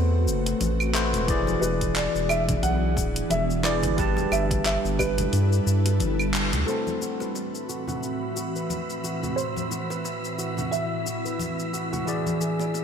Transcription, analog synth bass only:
0.00 0.29 E2 loud
0.27 0.54 F#1 medium
0.61 1.15 A1 medium
1.14 1.57 E1 medium
1.62 2.08 E1 loud
2.15 2.58 E1 medium
2.63 2.98 B1 loud
2.97 3.24 D1 medium
3.30 3.85 E1 medium
3.83 4.26 G1 medium
4.32 4.78 G1 loud
4.85 5.28 G1 medium
5.33 5.60 G2 loud
5.67 6.02 G2 medium
6.00 6.55 G1 medium
6.53 6.65 D2 loud

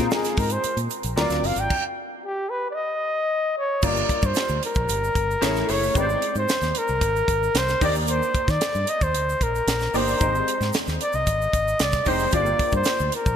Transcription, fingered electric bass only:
0.38 0.57 G#2 medium
0.64 muted fingered electric bass stroke soft
0.77 0.87 A#2 medium
1.04 1.14 A#1 medium
1.17 1.27 D2 medium
1.30 1.40 D2 medium
1.43 1.53 F#1 loud
1.56 1.66 G#1 medium
3.83 4.02 G1 loud
4.23 4.32 G2 loud
4.49 4.59 D2 medium
4.76 4.85 A#1 medium
4.89 5.08 G1 medium
5.15 5.35 G1 medium
5.42 5.62 A1 loud
5.69 5.88 F#1 medium
5.95 6.15 G#1 loud
6.35 6.45 G#2 loud
6.62 6.71 D#2 medium
6.89 6.99 C2 medium
7.01 7.21 G#1 loud
7.28 7.48 G#1 medium
7.54 7.74 C2 medium
7.81 8.20 D#2 medium
8.48 8.58 D#3 loud
8.75 8.84 G2 medium
9.01 9.14 D#2 medium
9.14 9.34 D2 loud
9.40 9.60 A#1 medium
9.67 9.87 A#1 loud
9.94 10.13 G1 medium
10.21 10.40 G#1 loud
10.61 10.70 G#2 loud
10.88 10.97 D#2 medium
11.14 11.23 C2 medium
11.27 11.46 G#1 loud
11.53 11.72 G#1 medium
11.80 11.99 C2 medium
12.06 12.26 F1 medium
12.33 12.53 G1 loud
12.72 12.82 G2 loud
13.00 13.10 D2 medium
13.26 13.35 A#1 medium

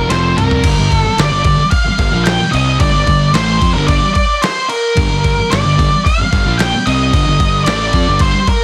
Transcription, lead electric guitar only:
0.00 0.33 A#4 medium
0.10 0.38 C5 medium
0.37 0.94 A#4 medium
0.94 1.20 A4 medium
1.20 1.70 D5 loud
1.71 2.22 F5 loud
2.24 2.50 G5 medium
2.52 2.80 D#5 medium
2.80 3.36 D5 loud
3.34 3.73 C5 loud
3.74 3.87 A#4 medium
3.87 4.13 D5 loud
4.14 4.40 D5 loud
4.42 4.69 C5 medium
4.69 5.53 A#4 loud
5.51 6.01 D5 loud
6.05 6.60 F5 loud
6.58 6.86 G5 loud
6.86 7.64 D#5 loud
7.64 8.21 D5 medium
8.21 8.49 C5 loud
8.49 8.64 A#4 medium

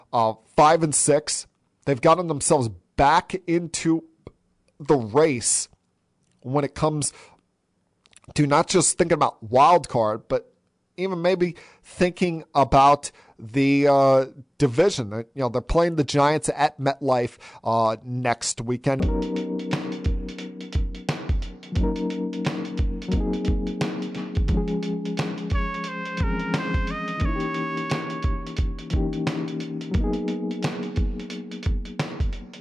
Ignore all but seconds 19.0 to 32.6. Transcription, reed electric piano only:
19.00 21.69 F#3 medium
19.00 21.70 B3 medium
19.00 21.72 C#4 medium
19.00 19.24 G4 medium
19.00 19.23 C#5 medium
19.05 21.73 D#4 medium
19.05 21.75 A#4 medium
21.72 21.82 F3 medium
21.72 23.09 A#3 medium
21.77 23.07 F#3 medium
21.77 23.10 C#4 medium
21.77 23.12 D#4 medium
21.83 23.14 A#4 medium
23.08 24.44 F#3 medium
23.08 24.46 A#3 medium
23.14 24.47 C4 medium
23.14 24.49 D#4 medium
23.20 24.50 G#4 medium
24.45 24.55 D#3 medium
24.45 26.15 G#3 medium
24.51 26.17 F3 medium
24.51 26.19 C#4 medium
24.57 26.20 G#4 medium
26.18 26.27 E3 soft
26.18 27.22 G#3 soft
26.18 27.22 C4 soft
26.23 27.24 F3 medium
26.23 27.22 C#4 soft
26.23 27.24 G#4 medium
27.17 28.86 E3 medium
27.17 28.88 A#3 medium
27.23 28.89 C#4 soft
27.23 28.91 D#4 soft
27.29 27.34 E4 medium
27.36 28.95 G4 medium
28.91 29.94 E3 medium
28.91 29.93 A#3 medium
28.91 29.95 C#4 medium
28.95 29.96 D#4 medium
28.95 29.96 G4 medium
29.91 32.61 F#3 medium
29.91 32.61 A#3 medium
29.97 32.61 B3 medium
29.97 32.61 D#4 medium
30.04 32.61 G#4 medium

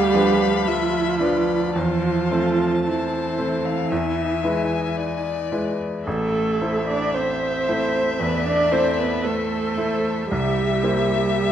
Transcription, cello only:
0.00 0.68 G3 medium
0.66 1.75 F3 medium
1.75 2.87 F3 medium
2.85 5.52 E3 soft
6.07 6.92 A3 medium
6.90 7.18 D4 medium
7.17 8.22 C4 medium
8.21 8.47 B3 medium
8.46 8.74 D4 medium
8.73 9.00 C4 medium
8.98 9.27 B3 medium
9.25 10.31 A3 medium
10.32 11.51 G3 medium

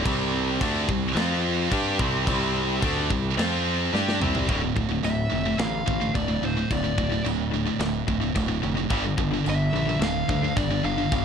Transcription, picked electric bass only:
0.05 0.57 C2 loud
0.61 0.86 D2 loud
0.89 1.14 C2 medium
1.16 1.67 F2 medium
1.72 1.97 G2 loud
1.99 2.25 C2 medium
2.28 2.79 C2 loud
2.82 3.08 D2 medium
3.10 3.36 C2 medium
3.38 3.89 F2 medium
3.94 4.19 G2 loud
4.21 4.46 C2 medium
4.49 4.71 D1 medium
4.76 4.98 D1 medium
5.03 5.25 D1 medium
5.32 5.54 F1 medium
5.60 5.82 A1 medium
5.88 6.09 A1 medium
6.15 6.37 D1 medium
6.41 6.64 D1 medium
6.71 6.93 D1 medium
6.99 7.20 D1 medium
7.24 7.69 D1 medium
7.80 8.02 D1 medium
8.08 8.30 D1 medium
8.36 8.58 D1 medium
8.63 8.86 F1 medium
8.91 9.13 G1 loud
9.18 9.40 G1 medium
9.47 9.69 G1 medium
9.73 9.95 A#1 medium
9.99 10.22 D1 medium
10.30 10.52 D2 medium
10.57 10.79 G1 medium
10.84 11.06 G1 medium
11.13 11.24 G1 medium

